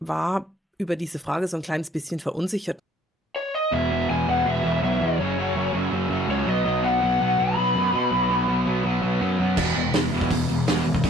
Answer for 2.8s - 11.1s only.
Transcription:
3.36 C#5
3.54 D#5
3.71 E1 E2 B2 E3 E5
3.90 E2 B2 E3
4.09 E1 E2 B2 E3 G#5
4.27 E1 E2 B2 E3 F#5
4.45 E1 E2 B2 E3 E5
4.64 E1 E2 B2 E3
4.81 B1 E2 B2 E3 E5
5.00 E2 B2 E3 C#5
5.19 F#1 F#2 C#3 F#3
5.38 F#2 C#3 F#3
5.55 F#1 F#2 C#3 F#3
5.73 F#1 F#2 C#3 F#3
5.91 F#1 F#2 C#3 F#3
6.09 F#1 F#2 C#3 F#3
6.27 C#2 F#2 C#3 F#3 C#5
6.46 B1 B2 F#3 B3 D#5
6.65 B1 B2 F#3 B3
6.83 B2 F#3 B3 F#5
7.01 B1 B2 F#3 B3
7.20 B1 B2 F#3 B3 F#5
7.38 B1 B2 F#3 B3 B5
7.57 B1 B2 F#3 B3
7.75 F#2 B2 F#3 B3
7.92 B2 F#3 B3
8.11 B1 B2 F#3 B3
8.29 B2 F#3 B3
8.47 B1 B2 F#3 B3
8.66 B1 B2 F#3 B3
8.84 B1 B2 F#3 B3
9.02 B1 B2 F#3 B3
9.21 F#2 B2 F#3 B3
9.39 F#2 B2 F#3 B3
9.57 E1 E2 B2 E3, kick, crash
9.76 E1 E2 B2
9.94 E1 E2 B2, snare, open hi-hat
10.12 E1 E2 B2 E3
10.21 kick
10.31 E1 E2 B2, kick, open hi-hat
10.48 E1 E2 B2
10.67 E1 E2 B2 E3, snare, open hi-hat
10.85 G#1 E2 B2
10.95 kick
11.04 F#1 F#2 C#3 F#3, kick, open hi-hat

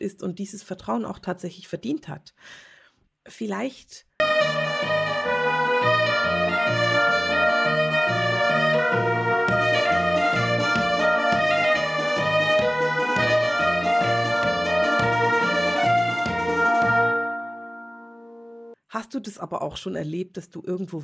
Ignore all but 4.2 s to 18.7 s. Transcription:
Already playing: D#5
4.22 B3 D#4 G#4 B4
4.40 D#2 D5
4.58 D#5
4.64 B3 D#4 G#4 B4 D5
4.82 G#1 D#5
5.06 B3 D#4 G#4 B4 D5
5.25 D#2 B4
5.45 B3 D#4 G#4 B4
5.64 B3 D#4 G#4 B4
5.81 A#1 D#5
6.04 A#3 D4 F4 A#4 D5
6.08 D5
6.23 F2 D#5
6.46 A#3 D4 F4 A#4 F5
6.52 F5
6.59 D#5
6.65 A#1 D5 D#5
6.73 D5
6.89 A#3 D4 F4 A#4
7.07 F2 D5
7.12 D5
7.28 A#3 D4 F4 A#4 D#5
7.32 D#5
7.46 A#3 D4 F4 A#4 D5
7.64 D#2 D#5
7.88 A#3 D#4 F#4 A#4 D#5
8.07 A#1 D5
8.11 D5
8.30 A#3 D#4 F#4 A#4
8.49 D#2 D#5
8.73 A#3 D#4 F#4 A#4 B4
8.77 B4
8.92 A#1 A#4
9.13 A#3 D#4 F#4 A#4
9.30 A#3 D#4 F#4 A#4
9.48 A#1 D#5, kick
9.60 snare
9.72 A#3 D4 F4 A#4 D5, snare
9.85 F5
9.90 F2 D#5, snare
9.94 D#5
10.14 A#3 D4 F4 A#4 F5, snare
10.20 F5
10.24 snare
10.33 A#1 D5, kick, snare
10.37 D5
10.58 A#3 D4 F4 A#4 D5, snare
10.68 snare
10.75 F2 D5, kick
10.79 D5
10.98 A#3 D4 F4 A#4 D#5, snare
11.14 A#3 D4 F4 A#4 D5
11.32 G#1 D#5, kick
11.45 snare
11.50 F5
11.56 B3 D#4 G#4 B4, snare
11.64 D#5
11.68 D#5
11.74 D#2 D5, snare
11.81 D5
11.98 B3 D#4 G#4 B4, snare
12.07 snare
12.16 G#1 D#5, kick, snare
12.22 D#5
12.40 B3 D#4 G#4 B4, snare
12.49 snare
12.59 D#2 B4, kick
12.80 B3 D#4 G#4 B4, snare
12.99 B3 D#4 G#4, snare
13.03 B4
13.08 snare
13.16 A#1 D#5, kick
13.22 D5
13.29 D#5, snare
13.40 A#3 D4 F4 A#4 D5
13.59 F2 D#5, snare
13.83 A#3 D4 F4 A#4 F5, snare
14.01 A#1 D5, kick, snare
14.24 A#3 D4 F4 A#4, snare
14.34 snare
14.43 F2 D5, kick
14.64 A#3 D4 F4 A#4 D#5, snare
14.68 D#5
14.82 A#3 D4 F4 A#4 D5, snare
14.90 snare
14.99 A#1 A#4, kick
15.11 snare
15.23 A#3 D4 F4 A#4, snare
15.32 snare
15.40 F2 D5, snare
15.45 D5
15.53 snare
15.65 A#3 D4 F4 A#4, snare
15.75 F#5, snare
15.83 A#1 F5, kick, snare
15.96 snare
16.07 A#3 D4 F4 A#4, snare
16.17 snare
16.25 F2 A#4, kick
16.38 snare
16.46 A#3 D4 F4 A#4, snare
16.56 snare
16.63 A#3 D4 F4 A#4, snare
16.73 snare
16.82 A#1 A#3 D4 F4 A#4, kick

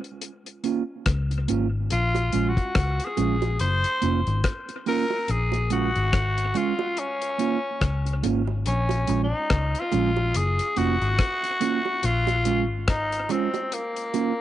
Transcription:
0.04 closed hi-hat
0.22 closed hi-hat
0.46 closed hi-hat
0.64 A#3 C#4 F4, closed hi-hat
1.06 C#2, kick, cross-stick, closed hi-hat
1.31 muted clean electric guitar stroke, closed hi-hat
1.48 G#1 A#3 C#4 F4, closed hi-hat
1.90 A#1 F4, closed hi-hat
2.15 closed hi-hat, high bongo
2.32 A#1 G#3 C#4 F4, closed hi-hat
2.48 F#4
2.57 kick, closed hi-hat
2.75 C#2, kick, cross-stick, closed hi-hat
3.00 closed hi-hat
3.04 G#4
3.17 A#1 G#3 C#4 F4, closed hi-hat, low bongo
3.42 closed hi-hat, high bongo
3.59 F#1 C5, closed hi-hat
3.84 closed hi-hat
4.01 F1 A#3 C#4 F4, closed hi-hat
4.27 G#1, closed hi-hat
4.44 kick, cross-stick, closed hi-hat
4.69 muted clean electric guitar stroke, closed hi-hat
4.86 A#3 C#4 F4 A#4, open hi-hat, low bongo
5.10 high bongo
5.28 A#1 G#4, closed hi-hat
5.52 closed hi-hat, high bongo
5.70 G#3 C#4 F4 F#4, closed hi-hat
5.95 G#1, closed hi-hat
6.13 kick, cross-stick, closed hi-hat
6.38 closed hi-hat
6.54 G#3 C#4 F4, closed hi-hat, low bongo
6.79 high bongo
6.97 C#4, closed hi-hat
7.22 closed hi-hat
7.39 A#3 C#4 F4, closed hi-hat
7.81 C#2, kick, cross-stick, closed hi-hat
8.06 muted clean electric guitar stroke, closed hi-hat
8.23 G#1 A#3 C#4 F4, closed hi-hat, low bongo
8.47 high bongo
8.66 A#1 C#4, closed hi-hat
8.89 closed hi-hat, high bongo
9.07 A#1 G#3 C#4 F4, closed hi-hat
9.24 D#4
9.50 C#2, kick, cross-stick, closed hi-hat
9.75 closed hi-hat
9.80 F4
9.92 A#1 G#3 C#4 F4, closed hi-hat, low bongo
10.17 high bongo
10.34 F#1 G#4, closed hi-hat
10.59 closed hi-hat
10.76 F1 A#3 C#4 F4 F#4, closed hi-hat
11.02 G#1, closed hi-hat
11.18 kick, cross-stick, closed hi-hat
11.43 muted clean electric guitar stroke, closed hi-hat
11.60 A#3 C#4 F4, closed hi-hat, low bongo
11.85 high bongo
12.03 A#1 F4, closed hi-hat
12.27 closed hi-hat, high bongo
12.45 G#3 C#4 F4, closed hi-hat, high bongo
12.70 G#1
12.88 D#4, kick, cross-stick, closed hi-hat
13.12 closed hi-hat
13.29 G#3 C4 C#4 F4, closed hi-hat, low bongo
13.54 closed hi-hat, high bongo
13.72 A#3, closed hi-hat
13.96 closed hi-hat
14.14 A#3 C#4 F4, closed hi-hat, high bongo

